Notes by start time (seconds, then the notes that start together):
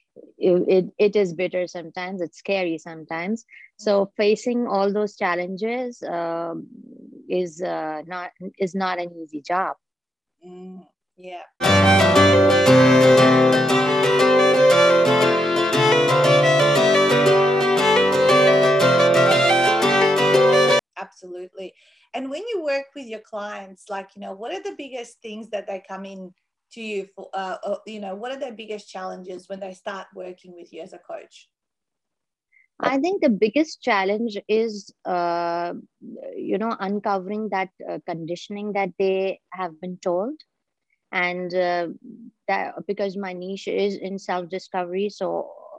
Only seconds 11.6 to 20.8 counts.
Already playing: C5 F5 G5
11.64 G2 B2 F3 D4 G4 D5
11.84 G5
11.99 B2 F3 D4 G4 E5
12.15 G2 B2 F3 D4 G4 D5
12.33 C5
12.50 F3 D4 G4 D5
12.66 C3 E3 A3 G4 C5
13.01 C3 E3 A3 G4
13.17 C3 E3 A3 G4
13.52 E3 A3 G4
13.68 G2 D3 C4 G4
13.87 A4
14.03 G2 D3 C4 G4 B4
14.19 G2 D3 C4 G4 C5
14.39 D5
14.54 D3 C4 G4 C5
14.70 C3 F3 A3 F4 D5
14.90 C5
15.05 C3 F3 A3 F4 A4
15.21 C3 F3 A3 F4
15.56 F3 A3 F4
15.73 C3 D3 A3 F4 A4
15.92 B4
16.08 C3 D3 A3 F4 C5
16.24 C3 D3 A3 F4 D5
16.43 E5
16.59 D3 A3 F4 D5
16.75 G2 D3 B3 G4 E5
16.94 D5
17.09 G2 D3 B3 G4 B4
17.26 G2 D3 B3 G4
17.61 D3 B3 G4
17.77 G2 D3 C4 G4 A4
17.96 B4
18.12 G2 D3 C4 G4 C5
18.29 G2 D3 C4 G4 D5
18.41 D5
18.47 E5
18.53 D5
18.63 D3 C4 G4
18.80 C3 F3 A3 F4 C5
18.99 D5
19.14 C3 F3 A3 F4 E5
19.27 F4 F5 G5
19.32 C3 F3 A3 F5
19.49 G5
19.65 F3 A3 F4
19.78 G2 D3 A4
19.83 B3 G4
20.01 A4
20.16 G2 D3 B3 G4 B4
20.34 G2 D3 B3 G4 C5
20.52 D5
20.68 D3 B3 G4 D5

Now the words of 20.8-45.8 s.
absolutely. And when you work with your clients, like, you know, what are the biggest things that they come in to you for, uh, uh, you know, what are their biggest challenges when they start working with you as a coach? I think the biggest challenge is, uh, you know, uncovering that uh, conditioning that they have been told. And uh, that because my niche is in self discovery, so